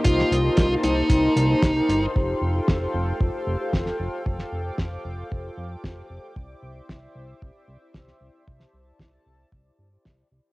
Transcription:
Already playing: A#3 D#5 C6
0.04 C2 D#4 F4 G4 A#4 C5 A5, kick, closed hi-hat
0.19 snare
0.31 C2, closed hi-hat
0.44 D#4 G4 A#4 C5
0.57 C2, kick, snare, closed hi-hat
0.71 D#4 G4 A#4 C5
0.83 C2 D#4, closed hi-hat
1.10 C2 D#4 G4 A#4 C5, kick, closed hi-hat
1.36 C2 D#4 G4 A#4 C5, closed hi-hat
1.49 D#4 G4 A#4 C5
1.63 C2, kick, snare, closed hi-hat
1.75 D#4 G4 A#4 C5
1.89 G1, closed hi-hat
2.15 F1 F4 G4 A4 C5 F5 G5, kick
2.42 F1
2.55 F4 G4 A4 C5
2.68 F1, kick, snare
2.81 F4 G4 A4 C5
2.94 F1
3.20 F1 F4 G4 A4 C5, kick
3.47 F1
3.60 F4 G4 A4 C5
3.73 F1, kick, snare
3.86 snare
4.00 F1 F4 G4 A4 C5
4.26 F1 F4 G4 A4 C5 D6, kick
4.39 snare
4.52 F1
4.65 F4 G4 A4 C5
4.78 F1, kick, snare
4.92 F4 G4 A4 C5
5.05 F1
5.31 F1 F4 G4 A4 C5, kick
5.58 F2
5.71 F4 G4 A4 C5
5.84 F1, kick, snare
6.10 F1 F4 G4 A4 C5
6.36 C2 E4 G4 C5 D5 E5, kick
6.63 C2
6.76 E4 G4 C5 D5
6.89 C2, kick, snare
7.02 E4 G4 C5 D5
7.15 C2
7.41 C2 E4 G4 C5 D5, kick
7.68 C2
7.81 E4 G4 C5 D5
7.94 C2, kick, snare
8.08 snare
8.21 C2 E4 G4 C5 D5
8.47 C2 E4 G4 C5 D5 A5, kick
8.60 snare
8.73 C2
8.86 E4 G4 C5 D5
8.99 C2, kick, snare
9.13 E4 G4 C5 D5
9.26 C2
9.52 C2 E4 G4 C5 D5, kick
9.78 G1
9.92 E4 G4 C5 D5
10.05 C2, kick, snare
10.31 C2 E4 G4 C5 D5

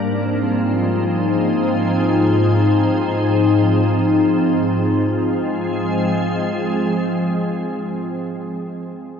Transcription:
Already playing: G#2 F3 A#3 A#4
0.00 C4
0.55 D#4
1.08 G#4
4.94 F3
5.08 G#3
5.19 C4
5.33 G#4

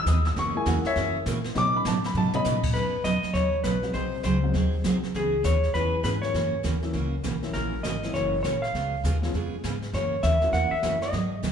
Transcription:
Already playing: F#3 G#3 D#4
0.06 D#2 E3 B3 D#4 G#4 D#6, snare, hi-hat pedal
0.25 E6, snare
0.36 F#2 C#3 E3 A#3 C#4 F#4 C#6, brush sweep, snare
0.55 G#3 A#3 E4 G#5
0.66 E2 C#3 E3 A#3 C#4 F#4 F#5, snare, hi-hat pedal
0.84 C#5 E5, muted upright bass stroke, snare
0.96 F#2 C#3 E3 A#3 C#4 F#4, brush sweep, snare
1.26 A#2 C#3 E3 A#3 C#4 F#4, snare, hi-hat pedal
1.44 snare
1.55 B2 C#3 F#3 B3 C#4 D#4 B4 D6, brush sweep, snare
1.76 B5
1.85 A2 B2 C#3 F#3 B3 D#4 B4 A5, snare, hi-hat pedal
2.04 B5, snare
2.14 G#2 B2 C#3 F#3 B3 D#4 B4 A5, mid tom
2.33 B3 C#4 D#4 D#5 B5, mid tom
2.44 A#2 B2 C#3 F#3 B3 D#4 B4, snare, hi-hat pedal
2.63 kick, crash
2.74 B2 C#3 F#3 B3 D#4 B4, brush sweep, snare
3.04 E2 B2 C#3 F#3 B3 D#4 B4 D#5, snare, hi-hat pedal
3.23 muted upright bass stroke, snare
3.34 D#2 B2 C#3 F#3 B3 D#4 B4 C#5, brush sweep, snare
3.64 B1 B2 C#3 F#3 B3 D#4 B4, snare, hi-hat pedal
3.82 F#3 G#3 C4 D#4 F#4, snare
3.93 C2 C3 F#3 C4 D#4 G#4 C5, brush sweep, snare
4.23 C#2 C3 F#3 C4 D#4 G#4 C5, snare, hi-hat pedal
4.43 F#3 G#3 C4 D#4 F#4
4.54 D#2 C3 F#3 C4 D#4 G#4 C5, brush sweep, snare
4.84 C2 C3 F#3 G#3 C4 D#4 F#4 G#4 C5, snare, hi-hat pedal
5.03 snare
5.14 C#2 C#3 E3 B3 C#4 G#4, brush sweep, snare
5.44 D#2 C#3 E3 B3 C#4 G#4 C#5, snare, hi-hat pedal
5.63 snare
5.74 E2 C#3 E3 G#3 B3 C#4 E4 G#4 B4, brush sweep, snare
6.03 G#2 C#3 E3 B3 C#4 G#4 B4, snare, hi-hat pedal
6.22 E3 F#3 A#3 C#4 E4 C#5, snare
6.34 F#2 C#3 E3 A#3 C#4 F#4, brush sweep, snare
6.63 D#2 C#3 E3 A#3 C#4 F#4, snare, hi-hat pedal
6.83 E3 F#3 A#3 C#4 E4, snare
6.93 C#2 C#3 E3 A#3 C#4 F#4, brush sweep, snare
7.24 B1 C#3 E3 A#3 C#4 F#4, snare, hi-hat pedal
7.42 E3 F#3 A#3 C#4 E4, snare
7.53 A#1 C#3 E3 A#3 C#4 F#4 A#4, brush sweep, snare
7.83 G#1 C#3 E3 A#3 C#4 F#4 D#5, snare, hi-hat pedal
8.03 E3 F#3 A#3 C#4 E4, snare
8.14 F#1 C#3 E3 A#3 C#4 F#4 C#5, brush sweep, snare
8.43 A#1 C#3 E3 A#3 C#4 F#4 C#5, snare, hi-hat pedal
8.62 F5, snare
8.74 C#2 C#3 G#3 B3 F4 G#4, brush sweep, snare
9.04 D#2 C#3 G#3 B3 F4 G#4, snare, hi-hat pedal
9.22 F3 G#3 B3 C#4 F4, snare
9.34 F2 C#3 G#3 B3 F4 G#4, brush sweep, snare
9.64 G#2 C#3 G#3 B3 F4 G#4, snare, hi-hat pedal
9.82 snare
9.93 F#2 C#3 E3 A#3 C#4 F#4 C#5, brush sweep, snare
10.23 D#2 C#3 E3 A#3 C#4 F#4 E5, snare, hi-hat pedal
10.41 F#3 A#3 C#4 E4 F#4, snare
10.52 E2 C#3 E3 A#3 C#4 F#4 F#5, brush sweep, snare
10.71 E5, muted upright bass stroke
10.83 F#2 C#3 E3 F#3 A#3 C#4 E4 F#4, snare, hi-hat pedal
11.01 D#5, snare
11.13 G#2 D#3 F#3 B3 D#4 G#4, brush sweep, snare
11.42 C#2 D#3 F#3 B3 D#4 G#4, snare, hi-hat pedal

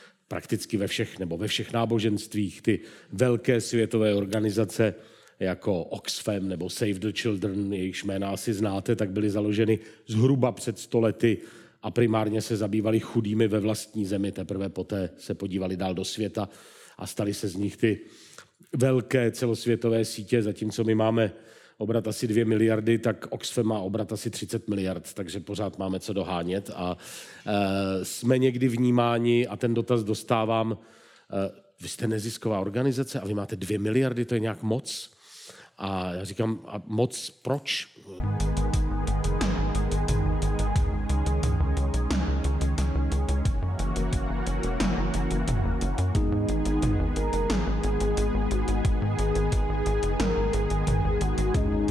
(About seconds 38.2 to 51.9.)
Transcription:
Already playing: D#3 G#3 B3 G#4
38.23 G#2
38.40 G#1, closed hi-hat
38.57 G#1, closed hi-hat
38.73 G#1, kick, closed hi-hat
38.91 G#1
39.07 G#1, closed hi-hat
39.24 F#1, closed hi-hat
39.41 G#1, snare, closed hi-hat
39.58 G#1
39.75 G#1, closed hi-hat
39.92 G#1, closed hi-hat
40.08 G#1, closed hi-hat, mid tom
40.25 G#1
40.42 G#1, closed hi-hat
40.59 G#1, closed hi-hat
40.76 C#2 C#4, kick, closed hi-hat, mid tom
40.93 G#1
41.09 C#2, closed hi-hat
41.26 C#2, closed hi-hat
41.43 C#2, closed hi-hat, mid tom
41.60 C#2
41.77 C#2, closed hi-hat
41.94 B1, closed hi-hat
42.11 C#2, snare, closed hi-hat
42.28 C#2
42.44 C#2, closed hi-hat
42.61 C#2, closed hi-hat
42.78 C#2, snare, closed hi-hat
42.95 C#2
43.12 C#2, closed hi-hat
43.28 C#2, closed hi-hat
43.45 F#1 E3 A#3 F#4, kick, closed hi-hat
43.62 F#2
43.79 F#1, closed hi-hat
43.96 F#1, closed hi-hat
44.13 F#1, kick, closed hi-hat
44.29 F#1
44.46 F#1, closed hi-hat
44.63 E1, closed hi-hat
44.80 F#1, snare, closed hi-hat
44.97 F#1
45.14 F#1, closed hi-hat
45.31 F#1, closed hi-hat
45.48 F#1, closed hi-hat, mid tom
45.65 F#1
45.81 F#1, closed hi-hat
45.98 F#2, closed hi-hat
46.15 G#1 D#3 G#3 B3 D#4 G#4, kick, closed hi-hat, mid tom
46.32 G#2
46.49 G#1, closed hi-hat
46.65 G#1, closed hi-hat
46.82 G#1, closed hi-hat, mid tom
46.99 G#1
47.16 G#1 A#4, closed hi-hat
47.33 F#1, closed hi-hat
47.50 G#1 G#4, snare, closed hi-hat
47.67 G#1
47.83 G#1, closed hi-hat
48.00 G#1, closed hi-hat
48.17 G#1, closed hi-hat
48.34 G#1
48.51 G#1 F#4, closed hi-hat
48.68 G#1, closed hi-hat
48.85 G#1 G#4, kick, closed hi-hat
49.02 G#2
49.19 G#1, closed hi-hat
49.35 G#1, closed hi-hat
49.52 G#1 G#4, kick, closed hi-hat
49.69 G#1
49.86 G#1, closed hi-hat
50.03 F#1, closed hi-hat
50.20 G#1 A#4, snare, closed hi-hat
50.37 G#1
50.53 G#1 G#4, closed hi-hat
50.70 G#1, closed hi-hat
50.87 G#1, closed hi-hat, mid tom
51.04 G#1
51.21 G#1 F#4, closed hi-hat
51.38 G#1, closed hi-hat
51.54 C#2 G#3 C#4 D#4 G#4, kick, closed hi-hat, mid tom
51.72 G#1

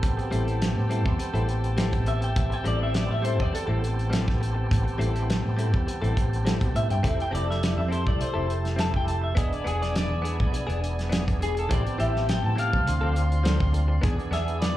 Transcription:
Already playing: B3 C4 G4 A4 G5 A5
0.03 A1, kick, closed hi-hat
0.17 muted clean electric guitar stroke, closed hi-hat
0.31 A1 G3 C4 E4 A4, closed hi-hat
0.46 C4 E4 A4, closed hi-hat
0.62 snare, closed hi-hat
0.75 A2, muted clean electric guitar stroke
0.89 G3 C4 E4 A4, closed hi-hat
1.04 E2, muted clean electric guitar stroke, kick
1.18 muted clean electric guitar stroke, closed hi-hat
1.34 A1 G3 C4 E4 A4, closed hi-hat
1.48 muted clean electric guitar stroke, closed hi-hat
1.64 closed hi-hat
1.77 G3 C4 E4 A4, snare, closed hi-hat
1.92 muted clean electric guitar stroke, kick, closed hi-hat
2.06 E5, muted clean electric guitar stroke, closed hi-hat
2.21 G5, muted clean electric guitar stroke, closed hi-hat
2.35 A1 B3 C4 G4 E5, kick, closed hi-hat
2.50 G5, muted clean electric guitar stroke, closed hi-hat
2.64 A1 G3 C4 E4 A4 D5, closed hi-hat
2.79 C4 E4 A4
2.83 E5
2.94 D5, snare, closed hi-hat
3.09 A2 E5, muted clean electric guitar stroke
3.22 G3 C4 E4 A4 C5, closed hi-hat
3.38 E2 D5, muted clean electric guitar stroke, kick
3.52 A4, muted clean electric guitar stroke, closed hi-hat
3.67 A1 G3 C4 E4 A4
3.81 muted clean electric guitar stroke, closed hi-hat
3.99 closed hi-hat
4.10 G3 C4 E4 A4, snare, closed hi-hat
4.26 muted clean electric guitar stroke, kick, snare
4.40 muted clean electric guitar stroke, closed hi-hat
4.55 muted clean electric guitar stroke
4.71 A1, kick, closed hi-hat
4.84 muted clean electric guitar stroke, closed hi-hat
4.98 A1 G3 C4 E4 A4, closed hi-hat
5.13 C4 E4 A4, closed hi-hat
5.30 snare, closed hi-hat
5.42 A2, muted clean electric guitar stroke
5.57 G3 C4 E4 A4, closed hi-hat
5.72 E2, muted clean electric guitar stroke, kick
5.86 muted clean electric guitar stroke, closed hi-hat
6.02 A1 G3 C4 E4 A4, closed hi-hat
6.16 muted clean electric guitar stroke, kick, closed hi-hat
6.33 closed hi-hat
6.45 G3 C4 E4 A4, snare, closed hi-hat
6.60 B2, muted clean electric guitar stroke, kick, closed hi-hat
6.75 A2 E5, muted clean electric guitar stroke, closed hi-hat
6.90 G2 G5, muted clean electric guitar stroke, closed hi-hat
7.03 F1 A3 C4 E4 G4 A4 C5 E5 A5, kick, closed hi-hat
7.18 G5, muted clean electric guitar stroke, closed hi-hat
7.31 F1 C4 E4 A4 D5, closed hi-hat
7.46 E4 A4
7.50 E5, snare
7.63 D5, snare, closed hi-hat
7.75 F2 E5, muted clean electric guitar stroke
7.88 C4 E4 A4 C5, closed hi-hat
8.05 C2 D5, muted clean electric guitar stroke, kick
8.19 C5, muted clean electric guitar stroke, closed hi-hat
8.34 F1 C4 E4 A4
8.47 muted clean electric guitar stroke, closed hi-hat
8.65 snare, closed hi-hat
8.76 C4 E4 A4 A5, snare, closed hi-hat
8.92 muted clean electric guitar stroke, kick
8.96 G5
9.06 A5, muted clean electric guitar stroke, closed hi-hat
9.22 E5, muted clean electric guitar stroke
9.35 E1 B3 D4 G#4 D5 D#5 G#5, kick, closed hi-hat
9.51 D5, muted clean electric guitar stroke, closed hi-hat
9.64 E1 B3 D4 G#4, closed hi-hat
9.79 D4 G#4 D5, snare, closed hi-hat
9.96 D5, snare, closed hi-hat
10.09 E2, muted clean electric guitar stroke
10.22 B3 D4 G#4, closed hi-hat
10.37 B1, muted clean electric guitar stroke, kick
10.52 muted clean electric guitar stroke, closed hi-hat
10.67 E1 B3 D4 G#4, closed hi-hat
10.80 muted clean electric guitar stroke, closed hi-hat
10.99 snare, closed hi-hat
11.09 B3 D4 G#4, snare, closed hi-hat
11.25 muted clean electric guitar stroke, kick, closed hi-hat
11.40 G#4, muted clean electric guitar stroke, closed hi-hat
11.55 A4, muted clean electric guitar stroke, closed hi-hat
11.69 A1 E3 B3 C4 E4 G4 A4 G5 A5, kick, closed hi-hat
11.73 D5
11.85 muted clean electric guitar stroke, closed hi-hat
11.98 A1 E3 C4 E4 G4 E5, closed hi-hat
12.13 C4 E4 G4, snare
12.29 G5, snare, closed hi-hat
12.42 A2 A5, muted clean electric guitar stroke
12.56 E3 C4 E4 G4 F5, closed hi-hat
12.72 C2, muted clean electric guitar stroke, kick
12.86 D2 C4 D4 F4 D5 F5 C6, muted clean electric guitar stroke, closed hi-hat
13.01 D2 F3 C4 D4 A4
13.15 muted clean electric guitar stroke, closed hi-hat
13.32 closed hi-hat
13.44 F3 C4 D4 A4, snare, closed hi-hat
13.59 muted clean electric guitar stroke, kick
13.73 muted clean electric guitar stroke, closed hi-hat
13.88 muted clean electric guitar stroke
14.01 E2 B3 D4 G#4 E5 G#5, kick, closed hi-hat
14.18 muted clean electric guitar stroke, closed hi-hat
14.31 E2 B3 D4 G#4 E5, snare, closed hi-hat
14.46 D4 G#4, closed hi-hat
14.62 D5, snare, closed hi-hat

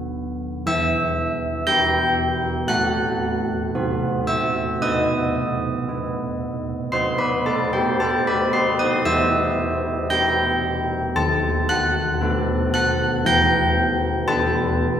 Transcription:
Already playing: D#3 B3 F#4 F#5 F#6
0.66 E3 E5 E6
1.67 B3 G4 G5 G6
2.68 A3 F#5 F#6
3.75 C4 F#4
4.27 E5 E6
4.82 B3 D#5 D#6
5.89 B3
6.92 B3 F#4 C5 C6
7.18 B4 B5
7.46 A4 A5
7.73 G4 G5
8.00 A4 A5
8.27 B4 B5
8.53 C5 C6
8.79 D#5 D#6
9.05 E3 E5 E6
10.10 B3 G4 G5 G6
11.16 D#3 A5
11.69 F#5 F#6
12.21 B3 A4
12.74 F#5 F#6
13.25 E3 G5 G6
14.28 B3 B4 A5

